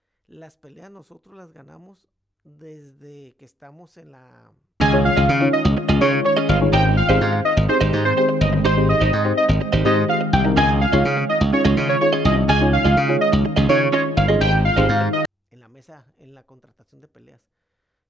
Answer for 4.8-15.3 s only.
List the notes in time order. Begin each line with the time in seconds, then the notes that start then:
Already playing: D#3 G#3 C#4 F4
4.81 C#2 C#4 F4 G#4 D#5 G#5
4.93 C#4 D#4 F4 G#4 C#5
5.05 F5, muted clean electric guitar stroke
5.17 C#2 C#4 F4 G#4 D#5
5.29 C#3, muted clean electric guitar stroke
5.41 C#4 D#4 F4 G#4 C#5, muted clean electric guitar stroke
5.53 D#5
5.65 C#2, muted clean electric guitar stroke
5.77 muted clean electric guitar stroke
5.89 C#2 C#4 F4 G#4 D#5
6.01 C#3 C#4 D#4 F4 G#4 C#5 D#5
6.13 muted clean electric guitar stroke
6.25 C#5, muted clean electric guitar stroke
6.37 C#4 F4 G#4 D#5
6.49 G1 C#4 F4 G#4 D#5 F5
6.61 C#4 D#4 F4 G#4 C#5, muted clean electric guitar stroke
6.73 G#1 D#3 G#3 C4 D#4 G4 C5 D#5 G5
6.97 F5, muted clean electric guitar stroke
7.09 G#1 C4 D#4 G4 G#4 C5 D#5
7.21 G#2, muted clean electric guitar stroke
7.33 muted clean electric guitar stroke
7.45 D#5
7.57 G#1, muted clean electric guitar stroke
7.69 C4 D#4 G4 G#4 C5, muted clean electric guitar stroke
7.81 G#1 D#4 G4 C5 D#5
7.93 G#2 D#4 G4 C5 D#5
8.05 C5
8.17 C4 D#4 G4 G#4 C5, muted clean electric guitar stroke
8.29 muted clean electric guitar stroke
8.41 G1 D#5
8.53 muted clean electric guitar stroke
8.65 G#1 D#4 G4 C5 D#5
8.77 C4 D#4 G4 G#4 C5
8.89 D#5, muted clean electric guitar stroke
9.01 G#1 D#4 G4 C5 D#5
9.13 G#2, muted clean electric guitar stroke
9.25 C4 D#4 G4 G#4 C5, muted clean electric guitar stroke
9.37 D#5
9.49 G#1, muted clean electric guitar stroke
9.61 muted clean electric guitar stroke
9.73 G#1 D#4 G4 C5 D#5
9.85 G#2 C4 D#4 G4 G#4 C5 D#5
9.97 muted clean electric guitar stroke
10.09 F5, muted clean electric guitar stroke
10.21 muted clean electric guitar stroke
10.33 C2 G5
10.45 C4 D#4 G4 G#4 A#4, muted clean electric guitar stroke
10.57 C#2 C#4 F4 G#4 D#5 G#5
10.81 F5, muted clean electric guitar stroke
10.93 C#2 C#4 D#4 F4 G#4 C#5 D#5
11.05 C#3, muted clean electric guitar stroke
11.17 muted clean electric guitar stroke
11.29 D#5
11.41 C#2, muted clean electric guitar stroke
11.53 C#4 D#4 F4 G#4 C#5, muted clean electric guitar stroke
11.65 C#2 C#4 F4 G#4 D#5
11.77 C#3 C#4 F4 G#4 D#5
11.89 C#5, muted clean electric guitar stroke
12.01 C#4 D#4 F4 G#4 C#5, muted clean electric guitar stroke
12.13 C#4 F4 G#4 D#5
12.25 C2 C#4 F4 G#4 D#5
12.37 muted clean electric guitar stroke
12.48 C#2 C#4 D#4 F4 G#4 D#5 G#5
12.61 C#4 D#4 F4 G#4 C#5
12.73 F5, muted clean electric guitar stroke
12.84 C#2 C#4 F4 G#4 D#5
12.97 C#3, muted clean electric guitar stroke
13.09 C#4 D#4 F4 G#4 C#5, muted clean electric guitar stroke
13.21 D#5
13.33 C#2, muted clean electric guitar stroke
13.45 muted clean electric guitar stroke
13.56 C#2 C#4 F4 G#4 D#5
13.68 C#3 C#4 D#4 F4 G#4 C#5 D#5
13.81 muted clean electric guitar stroke
13.92 C#4 F4 G#4 C#5 D#5
14.05 muted clean electric guitar stroke
14.17 G1 F5, muted clean electric guitar stroke
14.28 C#4 D#4 F4 G#4 D#5
14.40 G#1 G#3 D#4 G4 C5 D#5 G5
14.65 F5, muted clean electric guitar stroke
14.76 G#1 C4 D#4 G4 G#4 C5 D#5
14.89 G#2
15.01 muted clean electric guitar stroke
15.13 D#5